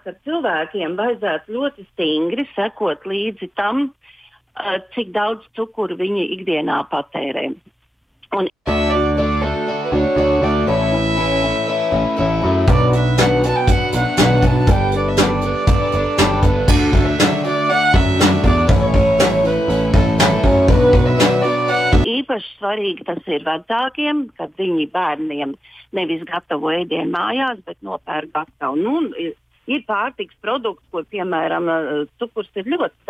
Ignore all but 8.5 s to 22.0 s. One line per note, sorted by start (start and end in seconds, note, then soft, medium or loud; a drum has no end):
8.67 9.51 D2 medium
8.67 8.92 D3 medium
8.67 8.93 A3 medium
8.67 8.93 D4 medium
8.67 8.91 F#4 medium
8.67 8.91 E5 medium
8.90 9.17 D4 soft
8.90 9.18 F#4 soft
8.90 9.16 D5 medium
8.95 9.17 A3 soft
9.16 9.42 D3 medium
9.16 9.43 A3 medium
9.16 9.42 D4 medium
9.16 9.41 F#4 medium
9.16 9.43 D5 medium
9.42 9.67 A3 soft
9.42 9.67 D4 soft
9.42 9.67 F#4 soft
9.42 9.84 A4 medium
9.67 9.92 D3 soft
9.67 9.93 A3 soft
9.67 9.93 D4 soft
9.67 9.91 F#4 medium
9.85 9.95 B4 medium
9.92 10.03 D2 medium
9.92 10.17 A3 soft
9.92 10.17 D4 soft
9.92 10.17 F#4 soft
9.92 10.44 C#5 medium
10.16 10.38 D2 medium
10.16 10.43 D3 medium
10.16 10.43 A3 medium
10.16 10.43 D4 medium
10.16 10.42 F#4 medium
10.42 10.63 D2 medium
10.42 10.67 D4 soft
10.42 10.68 F#4 soft
10.42 10.67 D5 medium
10.46 10.67 A3 soft
10.67 11.51 A1 medium
10.67 10.92 A2 medium
10.67 10.93 E3 medium
10.67 10.93 A3 medium
10.67 10.93 C#4 medium
10.67 10.91 E4 medium
10.67 12.39 E5 loud
10.92 11.16 A3 soft
10.92 11.16 C#4 soft
10.92 11.17 E4 soft
11.16 11.42 A2 medium
11.16 11.42 E3 medium
11.16 11.43 A3 medium
11.16 11.42 C#4 medium
11.16 11.41 E4 medium
11.42 11.66 A3 soft
11.42 11.67 C#4 soft
11.42 11.67 E4 medium
11.66 11.92 E3 medium
11.66 11.93 A3 medium
11.66 11.91 C#4 medium
11.66 11.90 E4 medium
11.91 12.03 A1 medium
11.91 12.16 A3 soft
11.91 12.17 C#4 soft
11.91 12.17 E4 soft
12.16 12.39 A1 medium
12.16 12.42 A2 medium
12.16 12.42 E3 medium
12.16 12.43 A3 medium
12.16 12.42 C#4 medium
12.16 12.40 E4 medium
12.42 12.64 F#2 medium
12.42 12.67 A3 soft
12.42 12.68 C#4 medium
12.42 12.67 E4 medium
12.67 13.51 B1 medium
12.67 12.92 B2 medium
12.67 12.93 F#3 medium
12.67 12.93 B3 medium
12.67 12.93 D4 medium
12.67 12.92 F#4 medium
12.67 12.92 D5 medium
12.67 kick loud
12.67 closed hi-hat medium
12.93 13.17 B3 soft
12.93 13.18 D4 soft
12.93 13.18 F#4 soft
12.93 13.21 E5 medium
12.93 closed hi-hat medium
13.17 13.42 B2 medium
13.17 13.43 F#3 medium
13.17 13.43 B3 medium
13.17 13.43 D4 medium
13.17 13.42 F#4 medium
13.17 13.44 F#5 medium
13.17 snare medium
13.17 closed hi-hat medium
13.43 13.68 B3 soft
13.43 13.69 D4 soft
13.43 13.68 F#4 soft
13.43 13.58 A5 medium
13.43 closed hi-hat medium
13.56 13.72 G5 medium
13.67 13.93 F#3 soft
13.67 13.94 B3 medium
13.67 13.94 D4 soft
13.67 13.93 F#4 medium
13.67 13.94 F#5 loud
13.67 kick medium
13.67 closed hi-hat medium
13.92 14.03 B1 medium
13.92 14.19 D4 soft
13.92 14.18 F#4 soft
13.92 14.48 F#5 medium
13.92 closed hi-hat medium
13.96 14.20 B3 soft
14.17 14.39 B1 medium
14.17 14.44 B2 medium
14.17 14.44 F#3 medium
14.17 14.44 B3 medium
14.17 snare medium
14.17 closed hi-hat medium
14.21 14.44 D4 medium
14.21 14.43 F#4 medium
14.42 14.64 B1 medium
14.42 14.69 D4 soft
14.42 14.68 F#4 soft
14.42 14.72 A5 medium
14.42 kick medium
14.42 closed hi-hat medium
14.47 14.68 B3 soft
14.67 15.51 G1 medium
14.67 14.93 G3 medium
14.67 14.94 B3 medium
14.67 14.94 D4 medium
14.67 14.94 G5 medium
14.67 kick medium
14.67 closed hi-hat medium
14.71 14.92 A4 medium
14.91 15.19 D4 soft
14.91 15.18 A4 soft
14.91 closed hi-hat medium
14.96 15.18 B3 soft
14.96 15.10 D5 medium
15.08 15.22 E5 medium
15.17 15.43 G3 medium
15.17 15.43 B3 medium
15.17 15.44 D4 medium
15.17 15.42 A4 medium
15.17 snare medium
15.17 closed hi-hat medium
15.21 16.43 D5 medium
15.41 15.68 D4 soft
15.41 15.68 A4 soft
15.41 closed hi-hat soft
15.46 15.68 B3 soft
15.67 15.93 G3 soft
15.67 15.93 B3 soft
15.67 15.94 D4 medium
15.67 15.92 A4 medium
15.67 kick loud
15.67 closed hi-hat medium
15.92 16.04 G1 medium
15.92 16.18 D4 soft
15.92 16.18 A4 soft
15.92 closed hi-hat medium
15.96 16.17 B3 soft
16.17 16.39 G1 medium
16.17 16.42 G3 medium
16.17 16.43 B3 medium
16.17 16.43 D4 medium
16.17 16.42 A4 medium
16.17 snare medium
16.17 closed hi-hat medium
16.42 16.64 G1 medium
16.42 16.68 D4 medium
16.42 16.68 A4 medium
16.42 16.70 B4 medium
16.42 kick medium
16.42 closed hi-hat soft
16.46 16.68 B3 soft
16.68 16.89 D2 medium
16.68 16.93 D3 medium
16.68 16.93 A3 medium
16.68 16.92 D4 medium
16.68 16.91 F#4 medium
16.68 17.06 A4 medium
16.68 kick loud
16.68 crash medium
16.92 17.14 D2 medium
16.92 17.18 A3 soft
16.92 17.18 D4 soft
16.92 17.17 F#4 soft
16.92 kick medium
16.92 open hi-hat soft
17.05 17.42 E5 medium
17.18 17.43 D3 medium
17.18 17.44 A3 medium
17.18 17.44 D4 medium
17.18 17.43 F#4 medium
17.18 snare medium
17.18 open hi-hat medium
17.44 17.69 A3 soft
17.44 17.69 D4 soft
17.44 17.68 F#4 soft
17.44 17.71 D5 medium
17.44 open hi-hat soft
17.69 17.94 D3 soft
17.69 17.94 A3 medium
17.69 17.94 D4 soft
17.69 17.93 F#4 medium
17.69 17.96 F#5 loud
17.69 open hi-hat medium
17.94 18.35 F#2 medium
17.94 18.17 A3 soft
17.94 18.18 D4 soft
17.94 18.18 F#4 soft
17.94 18.44 E5 loud
17.94 kick medium
17.94 open hi-hat soft
18.17 18.43 D3 medium
18.17 18.43 A3 medium
18.17 18.43 D4 medium
18.17 18.41 F#4 medium
18.17 snare medium
18.17 open hi-hat medium
18.42 18.64 E2 medium
18.42 18.67 A3 soft
18.42 18.68 D4 medium
18.42 18.68 F#4 soft
18.42 18.68 D5 medium
18.42 kick medium
18.42 open hi-hat soft
18.67 18.89 A1 medium
18.67 18.92 A2 medium
18.67 18.92 E3 medium
18.67 18.93 A3 medium
18.67 18.93 C#4 medium
18.67 18.91 E4 medium
18.67 kick loud
18.67 open hi-hat medium
18.72 19.47 C#5 loud
18.92 19.56 A1 medium
18.92 19.18 E3 medium
18.92 19.17 A3 soft
18.92 19.18 C#4 soft
18.92 19.18 E4 soft
18.92 kick medium
18.92 open hi-hat soft
19.18 19.43 A2 medium
19.18 19.43 E3 medium
19.18 19.43 A3 medium
19.18 19.43 C#4 medium
19.18 19.42 E4 medium
19.18 snare medium
19.18 open hi-hat medium
19.43 19.67 A3 soft
19.43 19.68 C#4 soft
19.43 19.68 E4 soft
19.43 19.94 B4 loud
19.43 open hi-hat soft
19.67 19.89 A1 medium
19.67 19.92 E3 soft
19.67 19.93 A3 medium
19.67 19.93 C#4 medium
19.67 19.91 E4 medium
19.67 open hi-hat medium
19.93 20.35 A1 medium
19.93 20.17 A3 soft
19.93 20.18 C#4 soft
19.93 20.18 E4 soft
19.93 20.18 A4 medium
19.93 kick medium
19.93 open hi-hat soft
20.18 20.43 A2 medium
20.18 20.43 E3 medium
20.18 20.43 A3 medium
20.18 20.43 C#4 medium
20.18 20.41 E4 medium
20.18 snare loud
20.18 open hi-hat medium
20.23 20.48 A4 medium
20.42 20.70 F#2 medium
20.42 20.69 A3 soft
20.42 20.68 C#4 soft
20.42 20.67 E4 soft
20.42 20.69 C#5 medium
20.42 kick medium
20.42 open hi-hat soft
20.68 20.89 B1 medium
20.68 20.93 B2 medium
20.68 20.93 F#3 medium
20.68 20.93 B3 medium
20.68 20.93 D4 medium
20.68 20.92 F#4 medium
20.68 21.07 B4 loud
20.68 kick loud
20.68 open hi-hat medium
20.93 21.14 B1 medium
20.93 21.16 F#3 medium
20.93 21.17 B3 soft
20.93 21.18 D4 soft
20.93 21.18 F#4 medium
20.93 kick medium
20.93 open hi-hat soft
21.06 21.43 E5 loud
21.17 21.42 B2 medium
21.17 21.43 F#3 medium
21.17 21.43 B3 medium
21.17 21.43 D4 medium
21.17 21.41 F#4 medium
21.17 snare medium
21.17 open hi-hat medium
21.42 21.67 B3 soft
21.42 21.68 D4 soft
21.42 21.67 F#4 soft
21.42 21.70 D5 medium
21.42 open hi-hat soft
21.67 21.92 F#3 medium
21.67 21.93 B3 soft
21.67 21.93 D4 medium
21.67 21.92 F#4 medium
21.67 21.93 F#5 loud
21.67 open hi-hat medium
21.92 22.04 D2 medium
21.92 22.04 B3 soft
21.92 22.04 D4 soft
21.92 22.04 F#4 soft
21.92 22.04 E5 medium
21.92 kick medium
21.92 open hi-hat soft